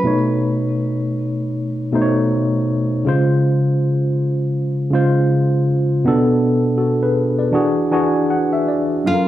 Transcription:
0, 0, Header, 1, 3, 480
1, 0, Start_track
1, 0, Tempo, 750000
1, 31, Time_signature, 4, 2, 24, 8
1, 5933, End_track
2, 0, Start_track
2, 0, Title_t, "Nylon-string guitar"
2, 0, Program_c, 0, 24
2, 0, Note_on_c, 0, 71, 90
2, 1206, Note_off_c, 0, 71, 0
2, 5806, Note_on_c, 0, 65, 85
2, 5933, Note_off_c, 0, 65, 0
2, 5933, End_track
3, 0, Start_track
3, 0, Title_t, "Tine electric piano"
3, 0, Program_c, 1, 4
3, 0, Control_c, 1, 64, 127
3, 21, Note_on_c, 1, 47, 78
3, 29, Note_on_c, 1, 57, 61
3, 35, Note_on_c, 1, 63, 64
3, 39, Control_c, 1, 64, 0
3, 46, Note_on_c, 1, 73, 78
3, 159, Control_c, 1, 64, 127
3, 660, Note_off_c, 1, 47, 0
3, 663, Note_off_c, 1, 57, 0
3, 667, Note_off_c, 1, 63, 0
3, 672, Note_off_c, 1, 73, 0
3, 1231, Note_on_c, 1, 47, 80
3, 1234, Note_on_c, 1, 57, 72
3, 1244, Note_on_c, 1, 63, 76
3, 1250, Note_on_c, 1, 72, 79
3, 1290, Note_off_c, 1, 72, 0
3, 1291, Note_on_c, 1, 73, 85
3, 1694, Note_off_c, 1, 47, 0
3, 1696, Note_off_c, 1, 57, 0
3, 1701, Note_off_c, 1, 63, 0
3, 1725, Note_off_c, 1, 73, 0
3, 1951, Note_on_c, 1, 49, 90
3, 1958, Control_c, 1, 64, 0
3, 1959, Note_on_c, 1, 56, 71
3, 1966, Note_on_c, 1, 65, 80
3, 1975, Note_on_c, 1, 72, 90
3, 2061, Control_c, 1, 64, 127
3, 2584, Note_off_c, 1, 49, 0
3, 2589, Note_off_c, 1, 56, 0
3, 2592, Note_off_c, 1, 65, 0
3, 2596, Note_off_c, 1, 72, 0
3, 3142, Note_on_c, 1, 49, 81
3, 3153, Note_on_c, 1, 56, 72
3, 3157, Note_on_c, 1, 65, 86
3, 3168, Note_on_c, 1, 72, 92
3, 3610, Note_off_c, 1, 49, 0
3, 3616, Note_off_c, 1, 56, 0
3, 3618, Note_off_c, 1, 65, 0
3, 3623, Note_off_c, 1, 72, 0
3, 3868, Note_on_c, 1, 47, 87
3, 3876, Note_on_c, 1, 59, 84
3, 3878, Control_c, 1, 64, 0
3, 3883, Note_on_c, 1, 62, 81
3, 3890, Note_on_c, 1, 69, 91
3, 3989, Control_c, 1, 64, 127
3, 4329, Note_off_c, 1, 69, 0
3, 4336, Note_on_c, 1, 69, 52
3, 4338, Note_on_c, 1, 66, 54
3, 4479, Note_off_c, 1, 69, 0
3, 4480, Note_off_c, 1, 66, 0
3, 4497, Note_on_c, 1, 71, 70
3, 4501, Note_on_c, 1, 68, 61
3, 4503, Note_off_c, 1, 47, 0
3, 4507, Note_off_c, 1, 59, 0
3, 4511, Note_off_c, 1, 62, 0
3, 4723, Note_off_c, 1, 71, 0
3, 4725, Note_off_c, 1, 68, 0
3, 4728, Note_on_c, 1, 74, 57
3, 4734, Note_on_c, 1, 71, 47
3, 4810, Note_on_c, 1, 52, 75
3, 4817, Note_on_c, 1, 62, 85
3, 4825, Note_on_c, 1, 66, 81
3, 4832, Note_on_c, 1, 68, 93
3, 4838, Control_c, 1, 64, 0
3, 4958, Note_off_c, 1, 74, 0
3, 4958, Control_c, 1, 64, 127
3, 4961, Note_off_c, 1, 71, 0
3, 5022, Note_off_c, 1, 52, 0
3, 5025, Note_off_c, 1, 62, 0
3, 5029, Note_off_c, 1, 66, 0
3, 5032, Note_off_c, 1, 68, 0
3, 5062, Note_on_c, 1, 52, 75
3, 5068, Note_on_c, 1, 62, 80
3, 5073, Note_on_c, 1, 80, 69
3, 5076, Note_on_c, 1, 66, 81
3, 5082, Note_on_c, 1, 68, 86
3, 5295, Note_off_c, 1, 80, 0
3, 5314, Note_on_c, 1, 78, 65
3, 5445, Note_off_c, 1, 78, 0
3, 5458, Note_on_c, 1, 76, 67
3, 5530, Note_off_c, 1, 52, 0
3, 5533, Note_off_c, 1, 62, 0
3, 5537, Note_off_c, 1, 66, 0
3, 5540, Note_off_c, 1, 68, 0
3, 5546, Note_off_c, 1, 76, 0
3, 5557, Note_on_c, 1, 74, 63
3, 5777, Note_off_c, 1, 74, 0
3, 5786, Note_on_c, 1, 54, 68
3, 5792, Note_on_c, 1, 61, 61
3, 5797, Control_c, 1, 64, 0
3, 5801, Note_on_c, 1, 77, 62
3, 5809, Note_on_c, 1, 69, 55
3, 5849, Note_off_c, 1, 69, 0
3, 5849, Note_on_c, 1, 70, 69
3, 5926, Control_c, 1, 64, 127
3, 5933, Note_off_c, 1, 54, 0
3, 5933, Note_off_c, 1, 61, 0
3, 5933, Note_off_c, 1, 70, 0
3, 5933, Note_off_c, 1, 77, 0
3, 5933, End_track
0, 0, End_of_file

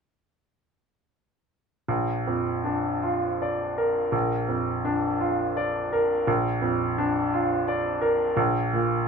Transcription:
0, 0, Header, 1, 2, 480
1, 0, Start_track
1, 0, Key_signature, -2, "major"
1, 0, Tempo, 762389
1, 1182, Time_signature, 3, 2, 24, 8
1, 2144, Tempo, 722892
1, 3584, Tempo, 706714
1, 5963, End_track
2, 0, Start_track
2, 0, Title_t, "Upright piano"
2, 0, Program_c, 0, 0
2, 1186, Note_on_c, 0, 34, 46
2, 1288, Control_c, 0, 64, 127
2, 1429, Note_on_c, 0, 41, 33
2, 1665, Note_on_c, 0, 62, 33
2, 1812, Note_off_c, 0, 41, 0
2, 1906, Note_on_c, 0, 65, 39
2, 2050, Note_off_c, 0, 62, 0
2, 2153, Note_on_c, 0, 74, 38
2, 2291, Note_off_c, 0, 65, 0
2, 2392, Note_on_c, 0, 70, 40
2, 2534, Note_off_c, 0, 74, 0
2, 2600, Note_off_c, 0, 34, 0
2, 2620, Note_on_c, 0, 34, 45
2, 2637, Control_c, 0, 64, 0
2, 2736, Control_c, 0, 64, 127
2, 2770, Note_off_c, 0, 70, 0
2, 2860, Note_on_c, 0, 41, 35
2, 3101, Note_on_c, 0, 62, 41
2, 3245, Note_off_c, 0, 41, 0
2, 3339, Note_on_c, 0, 65, 39
2, 3487, Note_off_c, 0, 62, 0
2, 3580, Note_on_c, 0, 74, 46
2, 3724, Note_off_c, 0, 65, 0
2, 3823, Note_on_c, 0, 70, 47
2, 3962, Note_off_c, 0, 74, 0
2, 4028, Note_off_c, 0, 34, 0
2, 4058, Note_off_c, 0, 70, 0
2, 4060, Note_on_c, 0, 34, 51
2, 4070, Control_c, 0, 64, 0
2, 4182, Control_c, 0, 64, 127
2, 4292, Note_on_c, 0, 41, 42
2, 4539, Note_on_c, 0, 62, 44
2, 4685, Note_off_c, 0, 41, 0
2, 4780, Note_on_c, 0, 65, 45
2, 4924, Note_off_c, 0, 62, 0
2, 5014, Note_on_c, 0, 74, 48
2, 5157, Note_off_c, 0, 65, 0
2, 5242, Note_on_c, 0, 70, 45
2, 5392, Note_off_c, 0, 74, 0
2, 5464, Note_off_c, 0, 34, 0
2, 5481, Note_on_c, 0, 34, 59
2, 5485, Note_off_c, 0, 70, 0
2, 5501, Control_c, 0, 64, 0
2, 5593, Control_c, 0, 64, 127
2, 5729, Note_on_c, 0, 46, 40
2, 5963, Note_off_c, 0, 34, 0
2, 5963, Note_off_c, 0, 46, 0
2, 5963, End_track
0, 0, End_of_file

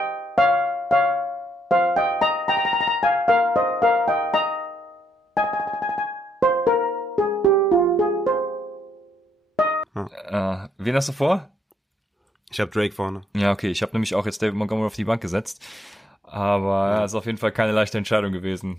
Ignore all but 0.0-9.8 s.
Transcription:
0, 0, Header, 1, 2, 480
1, 0, Start_track
1, 0, Tempo, 527241
1, 99, Time_signature, 4, 2, 24, 8
1, 8953, End_track
2, 0, Start_track
2, 0, Title_t, "Steel pan"
2, 0, Program_c, 0, 114
2, 0, Note_on_c, 0, 75, 67
2, 0, Note_on_c, 0, 79, 93
2, 305, Note_off_c, 0, 75, 0
2, 343, Note_on_c, 0, 77, 94
2, 347, Note_on_c, 0, 73, 76
2, 351, Note_off_c, 0, 79, 0
2, 789, Note_off_c, 0, 73, 0
2, 818, Note_off_c, 0, 77, 0
2, 829, Note_on_c, 0, 77, 87
2, 840, Note_on_c, 0, 73, 67
2, 1513, Note_off_c, 0, 73, 0
2, 1545, Note_off_c, 0, 77, 0
2, 1556, Note_on_c, 0, 77, 82
2, 1561, Note_on_c, 0, 72, 71
2, 1660, Note_off_c, 0, 77, 0
2, 1663, Note_off_c, 0, 72, 0
2, 1788, Note_on_c, 0, 79, 83
2, 1798, Note_on_c, 0, 75, 65
2, 2009, Note_off_c, 0, 75, 0
2, 2016, Note_on_c, 0, 82, 103
2, 2020, Note_on_c, 0, 75, 80
2, 2030, Note_off_c, 0, 79, 0
2, 2242, Note_off_c, 0, 75, 0
2, 2248, Note_off_c, 0, 82, 0
2, 2259, Note_on_c, 0, 82, 94
2, 2269, Note_on_c, 0, 79, 74
2, 2328, Note_off_c, 0, 79, 0
2, 2329, Note_off_c, 0, 82, 0
2, 2341, Note_on_c, 0, 82, 71
2, 2402, Note_off_c, 0, 82, 0
2, 2413, Note_on_c, 0, 82, 85
2, 2473, Note_off_c, 0, 82, 0
2, 2487, Note_on_c, 0, 82, 73
2, 2545, Note_off_c, 0, 82, 0
2, 2555, Note_on_c, 0, 82, 77
2, 2607, Note_off_c, 0, 82, 0
2, 2618, Note_on_c, 0, 82, 74
2, 2679, Note_off_c, 0, 82, 0
2, 2757, Note_on_c, 0, 80, 88
2, 2765, Note_on_c, 0, 77, 62
2, 2975, Note_off_c, 0, 77, 0
2, 2987, Note_on_c, 0, 77, 91
2, 2993, Note_off_c, 0, 80, 0
2, 2997, Note_on_c, 0, 70, 69
2, 3211, Note_off_c, 0, 70, 0
2, 3228, Note_off_c, 0, 77, 0
2, 3239, Note_on_c, 0, 72, 65
2, 3239, Note_on_c, 0, 75, 78
2, 3451, Note_off_c, 0, 72, 0
2, 3474, Note_off_c, 0, 75, 0
2, 3477, Note_on_c, 0, 77, 80
2, 3486, Note_on_c, 0, 70, 72
2, 3695, Note_off_c, 0, 70, 0
2, 3712, Note_on_c, 0, 79, 81
2, 3713, Note_off_c, 0, 77, 0
2, 3719, Note_on_c, 0, 75, 64
2, 3931, Note_off_c, 0, 75, 0
2, 3947, Note_on_c, 0, 82, 92
2, 3950, Note_off_c, 0, 79, 0
2, 3952, Note_on_c, 0, 75, 77
2, 4866, Note_off_c, 0, 75, 0
2, 4887, Note_on_c, 0, 80, 82
2, 4893, Note_on_c, 0, 75, 58
2, 4929, Note_off_c, 0, 82, 0
2, 4942, Note_off_c, 0, 80, 0
2, 4953, Note_on_c, 0, 80, 53
2, 4958, Note_off_c, 0, 75, 0
2, 5022, Note_off_c, 0, 80, 0
2, 5037, Note_on_c, 0, 80, 65
2, 5085, Note_off_c, 0, 80, 0
2, 5096, Note_on_c, 0, 80, 51
2, 5153, Note_off_c, 0, 80, 0
2, 5164, Note_on_c, 0, 80, 50
2, 5210, Note_off_c, 0, 80, 0
2, 5221, Note_on_c, 0, 80, 47
2, 5289, Note_off_c, 0, 80, 0
2, 5300, Note_on_c, 0, 80, 58
2, 5353, Note_off_c, 0, 80, 0
2, 5364, Note_on_c, 0, 80, 55
2, 5433, Note_off_c, 0, 80, 0
2, 5444, Note_on_c, 0, 80, 61
2, 5507, Note_off_c, 0, 80, 0
2, 5849, Note_on_c, 0, 72, 103
2, 5958, Note_off_c, 0, 72, 0
2, 6070, Note_on_c, 0, 70, 96
2, 6538, Note_on_c, 0, 68, 80
2, 6578, Note_off_c, 0, 70, 0
2, 6778, Note_on_c, 0, 67, 84
2, 6805, Note_off_c, 0, 68, 0
2, 7024, Note_on_c, 0, 65, 77
2, 7045, Note_off_c, 0, 67, 0
2, 7139, Note_off_c, 0, 65, 0
2, 7274, Note_on_c, 0, 68, 83
2, 7508, Note_off_c, 0, 68, 0
2, 7525, Note_on_c, 0, 72, 72
2, 7978, Note_off_c, 0, 72, 0
2, 8729, Note_on_c, 0, 75, 98
2, 8953, Note_off_c, 0, 75, 0
2, 8953, End_track
0, 0, End_of_file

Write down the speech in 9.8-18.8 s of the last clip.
-back. Ja. Äh, wen hast du vor? Ich habe Drake vorne. Ja, okay. Ich habe nämlich auch jetzt David Montgomery auf die Bank gesetzt. Aber ja, ist auf jeden Fall keine leichte Entscheidung gewesen.